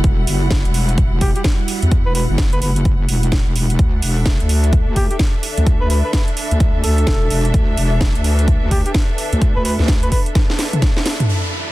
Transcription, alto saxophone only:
1.21 G4
1.36 G4
2.06 B4
2.15 B4
2.53 B4
2.62 B4
4.96 G4
5.10 G4
5.81 B4
5.90 B4
6.05 B4
6.14 B4
6.84 A4
8.71 G4
8.86 G4
9.56 B4
9.65 B4
10.03 B4
10.12 B4

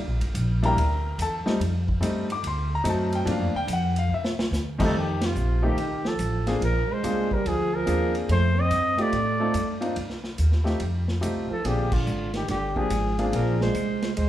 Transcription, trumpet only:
4.84 A4
4.99 G4
5.26 F4
5.67 G4
6.08 A4
6.64 A#4
6.92 C5
7.33 A#4
7.48 G#4
7.76 A#4
8.32 C5
8.60 D#5
9.01 D5
11.53 A4
11.66 G4
11.93 F4
12.36 G4
12.50 G4
12.77 G#4
13.35 A#4
13.62 C5
14.19 C5

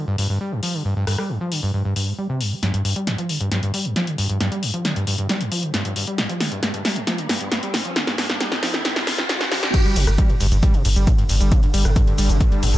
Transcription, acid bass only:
0.07 G2
0.18 G2
0.30 G2
0.41 G3
0.52 G2
0.63 F3
0.74 D3
0.85 G2
0.96 G2
1.07 G2
1.18 G3
1.29 G2
1.41 F3
1.52 D3
1.63 G2
1.74 G2
1.85 G2
1.96 G2
2.07 G#2
2.18 G3
2.30 C3
2.41 G2
2.52 F3
2.63 G2
2.74 G2
2.85 G2
2.96 G3
3.07 G2
3.18 F3
3.29 D3
3.41 G2
3.52 G2
3.63 G2
3.74 G3
3.85 G2
3.96 F3
4.07 D3
4.18 G2
4.30 G2
4.40 G2
4.52 G3
4.63 G2
4.74 F3
4.85 D3
4.96 G2
5.07 G2
5.18 G2
5.29 G3
5.41 G2
5.52 F3
5.63 D3
5.74 G2
5.85 G2
5.96 G2
6.07 G3
6.18 G2
6.29 F3
6.40 D3
6.52 G2
6.63 G2
6.74 G2
6.85 G3
6.96 G2
7.07 F3
7.18 D3
7.29 G2
7.41 G2
7.52 G2
7.63 G3
7.74 G2
7.85 F3
7.96 D3
8.07 G2
8.18 G2
8.29 G2
8.40 G3
8.52 G2
8.63 F3
8.74 D3
8.85 G2
8.96 G2
9.07 F2
9.19 G2
9.30 G#2
9.41 G2
9.52 F3
9.63 D3
9.74 G2
9.85 G3
9.96 C3
10.07 G2
10.18 G3
10.30 G2
10.40 G2
10.52 G2
10.63 G3
10.74 C3
10.85 G2
10.96 G3
11.07 G2
11.18 G2
11.29 G2
11.41 G3
11.52 C3
11.63 G2
11.74 G3
11.85 G2
11.96 G2
12.07 G2
12.18 G3
12.30 C3
12.41 G2
12.52 G3
12.63 G2
12.74 G2

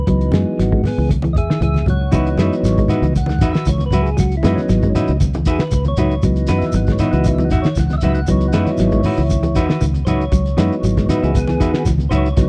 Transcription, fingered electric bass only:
0.07 C#2
0.32 F#2
0.59 G#1
0.98 C#2
1.37 E2
1.61 C#2
1.87 C#2
2.13 C#2
2.38 F#2
2.63 G#1
3.02 C#2
3.41 E2
3.67 C#2
3.92 C#2
4.19 C#2
4.44 F#2
4.69 G#1
5.09 C#2
5.47 E2
5.72 C#2
5.97 C#2
6.23 C#2
6.49 F#2
6.74 G#1
7.13 C#2
7.51 E2
7.77 C#2
8.04 C#2
8.28 C#2
8.54 F#2
8.79 G#1
9.18 C#2
9.56 E2
9.82 C#2
10.07 C#2
10.32 C#2
10.58 F#2
10.83 G#1
11.23 C#2
11.61 E2
11.86 C#2
12.12 C#2
12.37 C#2

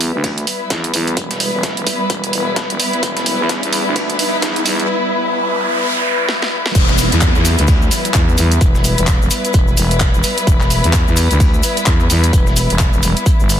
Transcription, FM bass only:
Already playing: E2
0.14 D2
0.70 E2
0.94 E2
1.54 E1
1.77 E1
2.10 E1
2.33 E1
2.70 E1
3.03 E1
3.40 E2
3.63 E2
3.86 D2
4.42 E2
4.66 E2
6.75 E1
7.12 E2
7.35 E2
7.59 D2
8.15 E2
8.38 E2
8.61 E1
8.98 E1
9.21 E1
9.54 E1
9.77 E1
10.14 E1
10.47 E1
10.84 E2
11.07 E2
11.31 D2
11.87 E2
12.10 E2
12.33 E1
12.70 E1
12.93 E1
13.03 E1
13.40 G1

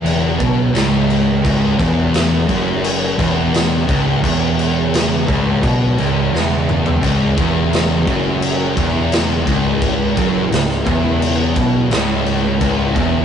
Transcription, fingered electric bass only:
Already playing: E1
0.41 B1
0.74 C#1
1.44 C#1
1.79 E1
2.49 F#1
3.19 E1
3.89 C#1
4.24 E1
5.28 C#1
5.63 B1
5.97 C#1
6.32 E1
7.03 C#1
7.38 E1
8.07 F#1
8.77 E1
9.47 C#1
10.17 F#1
10.50 C#1
10.87 E1
11.56 B1
11.90 C#1
12.61 C#1
12.96 E1

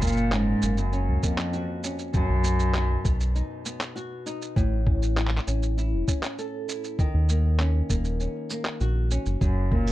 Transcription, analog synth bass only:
Already playing: F#1
0.63 F#1
1.08 C#2
2.29 B1
3.05 B1
4.56 A1
5.47 A1
5.93 E1
7.14 D#2
7.90 D#1
8.81 A#1
9.26 F#1
9.42 F#1

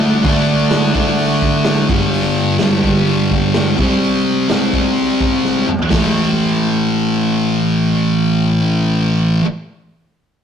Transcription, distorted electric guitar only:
Already playing: D3 A3 D4
0.23 D3 A3
0.28 D4
0.94 A3 D4
1.00 D3
1.89 G2 D3
1.93 G3
2.59 G2 D3
2.65 G3
3.77 C3 G3
3.82 C4
4.49 C3 G3
4.53 C4
5.90 A2 E3
5.95 A3

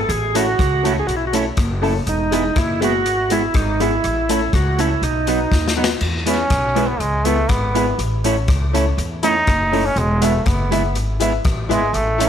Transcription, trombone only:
6.28 C#4
6.88 B3
7.00 G#3
7.26 A3
7.50 B3
9.23 D#4
9.86 C#4
9.99 G#3
10.25 A3
10.48 B3
11.71 G#3
11.94 A3

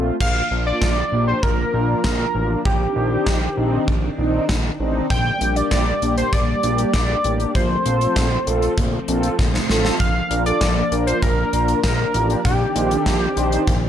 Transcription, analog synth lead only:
0.21 F5
0.67 D5
0.82 D5
1.28 C5
1.43 A#4
2.04 A#4
2.65 G4
5.10 G5
5.56 D5
5.71 D5
6.18 C5
6.33 D5
6.94 D5
7.55 C5
10.00 F5
10.46 D5
10.61 D5
11.07 C5
11.22 A#4
11.84 A#4
12.45 G4

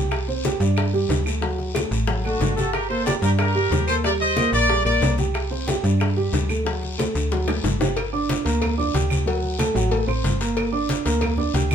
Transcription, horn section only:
2.24 D4 F#4
2.56 F#4 A4
2.72 G4 A#4
2.88 A4 C5
3.05 A#4 D5
3.22 G4 A#4
3.38 G4 A#4
3.87 A4 C5
4.03 A#4 D5
4.19 C5 D#5
4.52 A#4 D5
4.85 A#4 D5

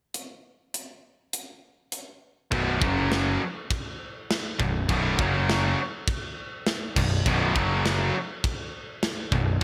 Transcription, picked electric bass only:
2.52 B0
2.81 F#1
4.60 B0
4.89 B0
5.19 F#1
6.96 B0
7.26 B0
7.56 F#1
9.32 B0

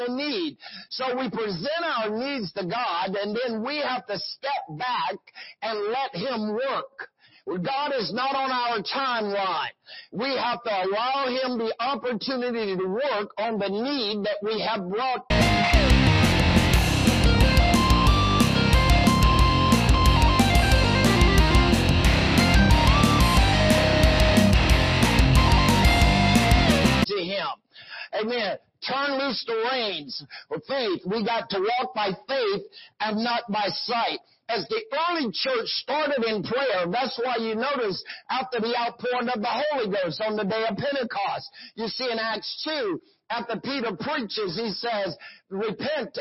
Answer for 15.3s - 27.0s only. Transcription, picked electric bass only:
15.40 G#1
15.56 muted picked electric bass stroke
15.73 C2
15.90 C2
16.08 D#2
16.24 F1
16.74 C1
17.07 F1
17.24 C1
17.41 C1
17.57 D1
17.91 A#1
18.07 G1
18.41 C1
18.73 F1
18.90 C1
19.06 C1
19.23 D#1
19.40 F1
19.73 A#1
19.89 F1
20.06 F1
20.22 G1
20.56 D#1
20.71 G1
21.05 A#1
21.21 F1
21.38 D#2
21.55 C2
21.69 F1
22.05 C1
22.36 F1
22.54 C1
22.70 C1
22.87 D1
23.21 A#1
23.37 G1
23.70 C1
24.03 F1
24.20 C1
24.36 C1
24.53 D#1
24.70 F1
25.03 A#1
25.19 F1
25.36 F1
25.52 G1
25.85 D#1
26.02 G1
26.34 A#1
26.52 F1
26.68 D#2
26.84 C2

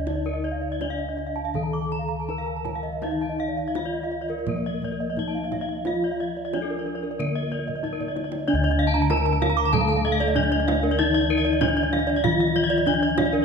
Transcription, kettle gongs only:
Already playing: D2
0.07 D#4
0.80 D#4
1.55 D#3
2.29 D#4
3.02 D#4
3.76 D#4
4.47 F3
5.17 D#4
5.86 F4
6.53 D#4
7.19 D3
7.85 D#4
8.48 D4
8.53 D2
10.99 D#4
11.62 D#4
12.25 D#3
12.88 D#4

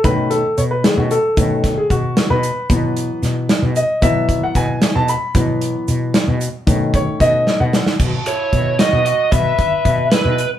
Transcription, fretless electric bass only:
0.04 B2
0.58 B2
0.98 B2
1.37 B2
1.90 B2
2.30 B2
2.70 B2
3.22 B2
3.62 B2
4.02 B2
4.55 B2
4.96 B2
5.35 B2
5.88 B2
6.28 B2
6.67 B2
7.20 B2
7.60 B2
8.00 B2
8.53 B2
8.93 B2
9.32 B2
9.85 B2
10.25 B2

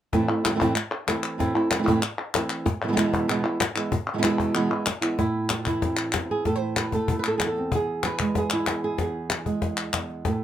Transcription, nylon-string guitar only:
0.13 A2 E3 A3 C4 E4
0.28 A3 C4 E4
0.44 A3 C4 E4
0.51 E3 A3 C4 E4
0.56 E3 A3 C4 E4
0.60 A2 E3 A3 C4 E4
0.75 muted nylon-string guitar stroke
1.07 E3 A3 C4 E4
1.38 A2 E3 A3 C4 E4
1.55 A3 C4 E4
1.70 E3 A3 C4 E4
1.75 E3 C4 E4
1.79 A3 C4 E4
1.83 E3 A3 C4 E4
1.87 A2 E3 A3 C4 E4
2.02 muted nylon-string guitar stroke
2.34 E3 A3 C4 E4
2.66 muted nylon-string guitar stroke
2.83 B2 E3 G#3 B3 E4
2.88 B2 E3 G#3 B3 E4
2.93 B2 E3 G#3 B3 E4
2.97 E2 B2 E3 G#3 B3 E4
3.28 E2 B2 E3 G#3 B3 E4
3.43 E3 G#3 B3 E4
3.60 muted nylon-string guitar stroke
3.76 E3 G#3 B3 E4
3.92 muted nylon-string guitar stroke
4.14 B2 E3 G#3 B3 E4
4.18 B2 E3 G#3 B3 E4
4.23 E2 B2 E3 G#3 B3 E4
4.54 E2 B2 E3 G#3 B3 E4
4.70 E3 G#3 B3 E4
4.86 muted nylon-string guitar stroke
5.01 E3 G#3 B3 E4
5.18 A2 E4
5.51 F4
5.65 E3 E4
5.83 C4
6.14 E2
6.31 G#4
6.45 A2 A4
6.55 C5
6.62 E4
6.79 B4
6.93 A3 A4
7.11 E4
7.19 B4
7.28 A4
7.38 E2 G#4
7.47 A4
7.58 C4
7.72 E2 G#4
8.06 B4
8.21 G#3
8.38 G#4
8.53 E4
8.68 E2
8.84 G#4
8.99 E2 G#4
9.46 G#3
9.93 E2
10.25 A2 A4

